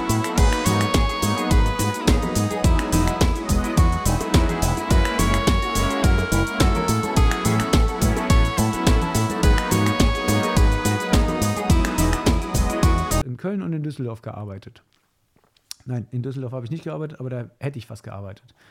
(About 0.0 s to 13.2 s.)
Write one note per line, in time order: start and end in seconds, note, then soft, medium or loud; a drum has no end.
0.00 0.35 A3 medium
0.00 0.39 E4 loud
0.00 0.36 F#5 medium
0.00 2.60 B5 medium
0.00 0.34 C#6 medium
0.09 0.19 A2 medium
0.09 open hi-hat loud
0.09 cabasa medium
0.24 0.63 F#3 medium
0.24 0.63 A#3 medium
0.24 0.63 B3 medium
0.24 0.63 D#4 loud
0.24 0.28 A4 medium
0.24 finger snap medium
0.24 closed hi-hat medium
0.24 cabasa soft
0.37 0.47 G#1 medium
0.37 4.86 G#4 medium
0.37 0.45 G#4 medium
0.37 0.67 B4 loud
0.37 13.21 F#5 medium
0.37 4.87 D#6 medium
0.37 kick loud
0.37 closed hi-hat medium
0.37 crash medium
0.37 ride medium
0.37 tambourine medium
0.37 cabasa soft
0.52 finger snap medium
0.52 closed hi-hat soft
0.52 tambourine soft
0.52 cabasa soft
0.65 0.84 G#2 medium
0.65 0.79 F#3 medium
0.65 0.79 A#3 medium
0.65 0.80 B3 medium
0.65 0.80 D#4 medium
0.65 0.73 F#4 loud
0.65 1.52 C#5 loud
0.65 open hi-hat loud
0.65 tambourine medium
0.65 low conga loud
0.65 cabasa medium
0.81 finger snap medium
0.81 closed hi-hat medium
0.81 tambourine soft
0.81 high bongo medium
0.81 cabasa soft
0.94 1.03 G#1 loud
0.94 1.02 G#4 medium
0.94 kick loud
0.94 snare loud
0.94 closed hi-hat medium
0.94 ride medium
0.94 tambourine medium
0.94 cabasa soft
1.09 1.48 F#3 loud
1.09 1.48 A#3 medium
1.09 1.48 B3 medium
1.09 1.48 D#4 loud
1.09 1.13 G#4 medium
1.09 closed hi-hat soft
1.09 tambourine soft
1.09 cabasa soft
1.22 1.32 G#2 medium
1.22 open hi-hat loud
1.22 tambourine medium
1.22 high bongo medium
1.22 high conga medium
1.22 cabasa medium
1.37 1.44 G#4 medium
1.37 closed hi-hat medium
1.37 tambourine soft
1.37 cabasa soft
1.50 1.69 G#1 medium
1.50 1.59 F#3 loud
1.50 1.59 A#3 medium
1.50 1.59 B3 medium
1.50 1.60 D#4 loud
1.50 1.58 G#4 medium
1.50 2.02 B4 loud
1.50 kick loud
1.50 closed hi-hat medium
1.50 ride medium
1.50 tambourine medium
1.50 high conga medium
1.50 cabasa soft
1.66 closed hi-hat soft
1.66 tambourine soft
1.66 cabasa soft
1.79 1.88 G#2 loud
1.79 1.86 F#4 loud
1.79 open hi-hat loud
1.79 tambourine medium
1.79 high bongo medium
1.79 high conga medium
1.79 cabasa medium
1.94 2.19 F#3 medium
1.94 2.19 A#3 medium
1.94 2.19 B3 medium
1.94 2.19 D#4 loud
1.94 closed hi-hat medium
1.94 tambourine soft
1.94 cabasa soft
2.01 2.08 E4 medium
2.07 2.17 G#1 medium
2.07 2.63 D#4 loud
2.07 2.15 G#4 medium
2.07 kick loud
2.07 snare loud
2.07 closed hi-hat medium
2.07 ride medium
2.07 tambourine medium
2.07 cabasa soft
2.22 2.30 F#3 medium
2.22 2.30 A#3 medium
2.22 2.30 B3 medium
2.22 2.30 F#4 loud
2.22 2.32 B4 medium
2.22 closed hi-hat soft
2.22 tambourine soft
2.22 high bongo medium
2.22 low conga medium
2.22 cabasa soft
2.35 2.45 G#2 medium
2.35 open hi-hat loud
2.35 tambourine medium
2.35 cabasa medium
2.50 2.89 F#3 medium
2.50 2.89 G#3 medium
2.50 2.90 B3 medium
2.50 2.90 D#4 loud
2.50 2.55 G#4 medium
2.50 closed hi-hat medium
2.50 tambourine soft
2.50 high conga medium
2.50 cabasa soft
2.63 2.73 E2 loud
2.63 2.90 E4 medium
2.63 2.71 E4 medium
2.63 kick loud
2.63 closed hi-hat medium
2.63 ride medium
2.63 tambourine soft
2.63 cabasa soft
2.79 finger snap medium
2.79 closed hi-hat soft
2.79 tambourine soft
2.79 high bongo medium
2.79 cabasa soft
2.92 3.07 E1 medium
2.92 3.06 F#3 medium
2.92 3.06 G#3 medium
2.92 3.06 B3 medium
2.92 3.00 D#4 loud
2.92 3.06 D#4 medium
2.92 3.46 E4 medium
2.92 open hi-hat loud
2.92 tambourine medium
2.92 low conga loud
2.92 cabasa medium
3.08 finger snap medium
3.08 muted fingered electric bass stroke soft
3.08 closed hi-hat medium
3.08 tambourine soft
3.08 cabasa soft
3.21 3.30 E2 loud
3.21 3.28 E4 medium
3.21 kick loud
3.21 snare loud
3.21 closed hi-hat medium
3.21 ride medium
3.21 tambourine medium
3.21 high bongo medium
3.21 cabasa soft
3.35 3.74 F#3 medium
3.35 3.74 G#3 medium
3.35 3.74 B3 medium
3.35 3.40 E4 medium
3.35 3.74 D#5 loud
3.35 closed hi-hat soft
3.35 tambourine soft
3.35 cabasa soft
3.49 3.58 E1 medium
3.49 kick medium
3.49 open hi-hat loud
3.49 tambourine medium
3.49 high conga medium
3.49 cabasa medium
3.64 3.71 E4 medium
3.64 closed hi-hat medium
3.64 tambourine soft
3.64 cabasa soft
3.77 3.95 E2 medium
3.77 3.86 F#3 loud
3.77 3.86 G#3 medium
3.77 3.86 B3 medium
3.77 3.86 D#4 loud
3.77 3.85 E4 medium
3.77 4.08 F#4 loud
3.77 kick loud
3.77 closed hi-hat medium
3.77 ride medium
3.77 tambourine medium
3.77 high bongo medium
3.77 high conga medium
3.77 cabasa soft
3.92 closed hi-hat soft
3.92 tambourine soft
3.92 cabasa soft
4.05 4.15 E1 loud
4.05 4.13 D#4 loud
4.05 4.93 E4 loud
4.05 open hi-hat loud
4.05 tambourine medium
4.05 high conga medium
4.05 cabasa medium
4.21 4.45 F#3 medium
4.21 4.45 G#3 medium
4.21 4.46 B3 medium
4.21 4.46 D#4 loud
4.21 closed hi-hat medium
4.21 tambourine soft
4.21 high bongo medium
4.21 cabasa soft
4.34 4.43 E2 medium
4.34 4.41 E4 medium
4.34 kick loud
4.34 snare loud
4.34 closed hi-hat medium
4.34 ride medium
4.34 tambourine medium
4.34 cabasa soft
4.49 4.56 F#3 medium
4.49 4.56 G#3 medium
4.49 4.57 B3 medium
4.49 4.57 E4 loud
4.49 4.59 G#4 medium
4.49 closed hi-hat soft
4.49 tambourine soft
4.49 low conga medium
4.49 cabasa soft
4.62 4.71 E1 medium
4.62 open hi-hat loud
4.62 tambourine medium
4.62 cabasa medium
4.77 5.16 G#3 medium
4.77 5.16 A#3 medium
4.77 5.16 C#4 medium
4.77 4.81 E4 medium
4.77 5.16 E4 medium
4.77 closed hi-hat medium
4.77 tambourine soft
4.77 high bongo medium
4.77 high conga medium
4.77 cabasa soft
4.90 5.00 F#2 loud
4.90 4.98 F#4 medium
4.90 6.87 A#4 medium
4.90 5.21 B4 loud
4.90 9.39 C#6 medium
4.90 kick loud
4.90 closed hi-hat medium
4.90 ride medium
4.90 tambourine medium
4.90 cabasa soft
5.05 finger snap medium
5.05 closed hi-hat soft
5.05 tambourine soft
5.05 cabasa soft
5.19 5.37 F#1 medium
5.19 5.32 G#3 medium
5.19 5.32 A#3 medium
5.19 5.32 C#4 medium
5.19 5.26 E4 loud
5.19 5.33 E4 medium
5.19 6.05 C#5 loud
5.19 open hi-hat loud
5.19 tambourine medium
5.19 high bongo medium
5.19 low conga medium
5.19 cabasa medium
5.34 finger snap medium
5.34 closed hi-hat medium
5.34 tambourine soft
5.34 cabasa soft
5.47 5.56 F#2 loud
5.47 5.55 F#4 loud
5.47 kick loud
5.47 snare loud
5.47 closed hi-hat medium
5.47 ride medium
5.47 tambourine medium
5.47 cabasa soft
5.62 6.00 G#3 loud
5.62 6.01 A#3 medium
5.62 6.01 C#4 medium
5.62 6.01 E4 loud
5.62 5.66 F#4 medium
5.62 closed hi-hat soft
5.62 tambourine soft
5.62 cabasa soft
5.75 5.85 F#1 medium
5.75 open hi-hat loud
5.75 tambourine medium
5.75 high bongo medium
5.75 high conga loud
5.75 cabasa medium
5.90 5.97 F#4 medium
5.90 closed hi-hat medium
5.90 tambourine soft
5.90 cabasa soft
6.03 6.22 F#2 medium
6.03 6.12 G#3 loud
6.03 6.12 A#3 medium
6.03 6.12 C#4 medium
6.03 6.12 E4 loud
6.03 6.11 F#4 medium
6.03 6.62 A#4 loud
6.03 kick loud
6.03 closed hi-hat medium
6.03 ride medium
6.03 tambourine soft
6.03 high conga medium
6.03 cabasa soft
6.18 closed hi-hat soft
6.18 tambourine soft
6.18 high bongo medium
6.18 cabasa soft
6.32 6.41 F#1 loud
6.32 6.39 E4 loud
6.32 open hi-hat loud
6.32 tambourine medium
6.32 high conga loud
6.32 cabasa medium
6.47 6.72 G#3 medium
6.47 6.72 A#3 medium
6.47 6.72 C#4 medium
6.47 6.72 E4 loud
6.47 closed hi-hat medium
6.47 tambourine soft
6.47 cabasa soft
6.60 6.69 F#2 medium
6.60 6.68 F#4 medium
6.60 7.16 A4 loud
6.60 kick loud
6.60 snare loud
6.60 closed hi-hat medium
6.60 ride medium
6.60 tambourine soft
6.60 cabasa soft
6.75 6.83 G#3 medium
6.75 6.83 A#3 medium
6.75 6.83 C#4 medium
6.75 6.83 F#4 medium
6.75 6.85 A#4 medium
6.75 closed hi-hat soft
6.75 tambourine soft
6.75 high bongo medium
6.75 low conga medium
6.75 cabasa soft
6.88 6.98 A2 medium
6.88 9.41 A3 medium
6.88 9.41 B5 medium
6.88 open hi-hat loud
6.88 tambourine loud
6.88 cabasa medium
7.03 7.42 F#3 medium
7.03 7.42 B3 medium
7.03 7.42 C#4 medium
7.03 7.42 E4 medium
7.03 7.08 A4 medium
7.03 closed hi-hat soft
7.03 tambourine soft
7.03 high conga medium
7.03 cabasa soft
7.16 7.26 A1 medium
7.16 7.46 G#4 loud
7.16 7.24 A4 medium
7.16 kick loud
7.16 closed hi-hat medium
7.16 ride medium
7.16 tambourine medium
7.16 high bongo medium
7.16 cabasa soft
7.31 finger snap medium
7.31 closed hi-hat soft
7.31 tambourine soft
7.31 cabasa soft
7.45 7.60 A2 medium
7.45 7.58 F#3 medium
7.45 7.59 B3 medium
7.45 7.59 C#4 medium
7.45 7.59 E4 medium
7.45 7.53 G#4 loud
7.45 8.03 A4 loud
7.45 open hi-hat loud
7.45 tambourine loud
7.45 low conga medium
7.45 cabasa medium
7.60 finger snap medium
7.60 muted fingered electric bass stroke soft
7.60 closed hi-hat medium
7.60 tambourine soft
7.60 cabasa soft
7.73 7.83 A1 loud
7.73 7.81 A4 loud
7.73 kick loud
7.73 snare loud
7.73 closed hi-hat medium
7.73 ride medium
7.73 tambourine medium
7.73 high bongo medium
7.73 cabasa soft
7.88 8.27 F#3 medium
7.88 8.27 B3 medium
7.88 8.27 C#4 medium
7.88 8.27 E4 loud
7.88 7.93 A4 medium
7.88 closed hi-hat soft
7.88 tambourine soft
7.88 cabasa soft
8.02 8.11 A2 medium
8.02 kick medium
8.02 open hi-hat loud
8.02 tambourine medium
8.02 high conga loud
8.02 cabasa medium
8.16 8.24 A4 medium
8.16 closed hi-hat medium
8.16 tambourine soft
8.16 high bongo medium
8.16 cabasa soft
8.30 8.48 A1 medium
8.30 8.38 F#3 loud
8.30 8.38 B3 medium
8.30 8.39 C#4 medium
8.30 8.39 E4 loud
8.30 8.38 A4 medium
8.30 8.59 C#5 loud
8.30 kick loud
8.30 closed hi-hat medium
8.30 ride medium
8.30 tambourine medium
8.30 high conga medium
8.30 cabasa soft
8.45 closed hi-hat soft
8.45 tambourine soft
8.45 cabasa soft
8.57 8.68 A2 loud
8.57 9.43 E4 loud
8.57 8.63 A5 medium
8.57 open hi-hat loud
8.57 tambourine medium
8.57 high conga loud
8.57 cabasa medium
8.73 8.98 F#3 medium
8.73 8.98 B3 medium
8.73 8.98 C#4 medium
8.73 8.98 E4 loud
8.73 muted fingered electric bass stroke soft
8.73 closed hi-hat medium
8.73 tambourine soft
8.73 high bongo medium
8.73 cabasa soft
8.87 8.96 A1 medium
8.87 8.94 A4 medium
8.87 kick loud
8.87 snare loud
8.87 closed hi-hat medium
8.87 ride medium
8.87 tambourine medium
8.87 cabasa soft
9.01 9.09 F#3 medium
9.01 9.09 B3 medium
9.01 9.09 C#4 medium
9.01 9.09 F#4 loud
9.01 9.06 A5 medium
9.01 closed hi-hat soft
9.01 tambourine soft
9.01 low conga medium
9.01 cabasa soft
9.15 9.24 A2 loud
9.15 open hi-hat loud
9.15 tambourine loud
9.15 high bongo medium
9.15 cabasa medium
9.29 9.68 F#3 medium
9.29 9.68 A#3 medium
9.29 9.69 B3 medium
9.29 9.69 D#4 medium
9.29 9.37 A4 medium
9.29 closed hi-hat medium
9.29 tambourine soft
9.29 high conga medium
9.29 cabasa soft
9.43 9.53 G#1 loud
9.43 11.68 G#4 medium
9.43 9.51 G#4 medium
9.43 9.73 B4 loud
9.43 11.68 B5 medium
9.43 13.21 D#6 medium
9.43 kick loud
9.43 closed hi-hat medium
9.43 ride medium
9.43 tambourine medium
9.43 cabasa soft
9.58 finger snap medium
9.58 closed hi-hat soft
9.58 tambourine soft
9.58 cabasa soft
9.71 9.90 G#2 medium
9.71 9.85 F#3 medium
9.71 9.85 A#3 medium
9.71 9.85 B3 medium
9.71 9.85 D#4 medium
9.71 9.79 F#4 loud
9.71 10.58 C#5 loud
9.71 open hi-hat loud
9.71 tambourine loud
9.71 low conga medium
9.71 cabasa medium
9.86 finger snap medium
9.86 closed hi-hat medium
9.86 tambourine soft
9.86 high bongo soft
9.86 cabasa soft
9.99 10.09 G#1 loud
9.99 10.08 G#4 loud
9.99 kick loud
9.99 snare loud
9.99 closed hi-hat medium
9.99 ride medium
9.99 tambourine medium
9.99 cabasa soft
10.14 10.53 F#3 medium
10.14 10.53 A#3 medium
10.14 10.54 B3 medium
10.14 10.54 D#4 loud
10.14 10.19 G#4 medium
10.14 closed hi-hat soft
10.14 tambourine soft
10.14 cabasa soft
10.28 10.37 G#2 medium
10.28 open hi-hat loud
10.28 tambourine medium
10.28 high bongo medium
10.28 high conga medium
10.28 cabasa medium
10.43 10.50 G#4 medium
10.43 closed hi-hat medium
10.43 tambourine soft
10.43 cabasa soft
10.56 10.74 G#1 medium
10.56 10.65 F#3 loud
10.56 10.65 A#3 medium
10.56 10.65 B3 medium
10.56 10.65 D#4 loud
10.56 10.64 G#4 medium
10.56 11.15 B4 loud
10.56 kick loud
10.56 closed hi-hat medium
10.56 ride medium
10.56 tambourine medium
10.56 high conga medium
10.56 cabasa soft
10.71 closed hi-hat soft
10.71 tambourine soft
10.71 cabasa soft
10.85 10.94 G#2 loud
10.85 10.93 F#4 loud
10.85 open hi-hat loud
10.85 tambourine medium
10.85 high bongo soft
10.85 high conga medium
10.85 cabasa medium
11.00 11.24 F#3 medium
11.00 11.25 A#3 medium
11.00 11.25 B3 medium
11.00 11.25 D#4 loud
11.00 closed hi-hat medium
11.00 tambourine soft
11.00 cabasa soft
11.13 11.22 G#1 medium
11.13 11.70 D#4 medium
11.13 11.21 G#4 medium
11.13 kick loud
11.13 snare loud
11.13 closed hi-hat medium
11.13 ride medium
11.13 tambourine medium
11.13 cabasa soft
11.28 11.35 F#3 medium
11.28 11.36 A#3 medium
11.28 11.36 B3 medium
11.28 11.36 F#4 loud
11.28 11.38 B4 medium
11.28 closed hi-hat soft
11.28 tambourine soft
11.28 high bongo medium
11.28 low conga medium
11.28 cabasa soft
11.41 11.51 G#2 medium
11.41 open hi-hat loud
11.41 tambourine loud
11.41 cabasa medium
11.56 11.95 F#3 medium
11.56 11.95 G#3 medium
11.56 11.95 B3 medium
11.56 11.95 D#4 loud
11.56 11.61 G#4 medium
11.56 closed hi-hat soft
11.56 tambourine soft
11.56 high conga medium
11.56 cabasa soft
11.70 11.79 E2 loud
11.70 11.77 E4 medium
11.70 11.96 E4 loud
11.70 13.21 G#4 medium
11.70 kick loud
11.70 closed hi-hat medium
11.70 ride medium
11.70 tambourine medium
11.70 cabasa soft
11.85 finger snap medium
11.85 closed hi-hat soft
11.85 tambourine soft
11.85 high bongo medium
11.85 cabasa soft
11.98 12.12 E1 medium
11.98 12.11 F#3 medium
11.98 12.11 G#3 medium
11.98 12.12 B3 medium
11.98 12.06 D#4 loud
11.98 12.12 D#4 medium
11.98 12.52 E4 medium
11.98 open hi-hat loud
11.98 tambourine loud
11.98 low conga medium
11.98 cabasa medium
12.12 finger snap medium
12.12 muted fingered electric bass stroke soft
12.12 closed hi-hat medium
12.12 tambourine soft
12.12 cabasa soft
12.26 12.35 E2 loud
12.26 12.34 E4 loud
12.26 kick loud
12.26 snare loud
12.26 closed hi-hat medium
12.26 ride medium
12.26 tambourine soft
12.26 high bongo medium
12.26 cabasa soft
12.41 12.80 F#3 loud
12.41 12.80 G#3 medium
12.41 12.80 B3 medium
12.41 12.45 E4 medium
12.41 12.80 D#5 loud
12.41 closed hi-hat soft
12.41 tambourine soft
12.41 cabasa soft
12.54 12.64 E1 medium
12.54 kick medium
12.54 open hi-hat loud
12.54 tambourine loud
12.54 high conga medium
12.54 cabasa medium
12.69 12.76 E4 medium
12.69 closed hi-hat medium
12.69 tambourine soft
12.69 cabasa soft
12.82 13.01 E2 medium
12.82 12.91 F#3 loud
12.82 12.91 G#3 medium
12.82 12.91 B3 medium
12.82 12.92 D#4 loud
12.82 12.90 E4 medium
12.82 13.12 F#4 loud
12.82 kick loud
12.82 closed hi-hat medium
12.82 ride medium
12.82 tambourine medium
12.82 high bongo medium
12.82 high conga medium
12.82 cabasa soft
12.98 closed hi-hat soft
12.98 tambourine soft
12.98 cabasa soft
13.11 13.20 E1 loud
13.11 13.21 D#4 loud
13.11 13.19 D#4 loud
13.11 open hi-hat loud
13.11 tambourine medium
13.11 high conga medium
13.11 cabasa medium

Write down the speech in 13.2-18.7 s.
in Köln und in Düsseldorf gearbeitet. Nein, in Düsseldorf habe ich nicht gearbeitet, aber da hätte ich was gearbeitet.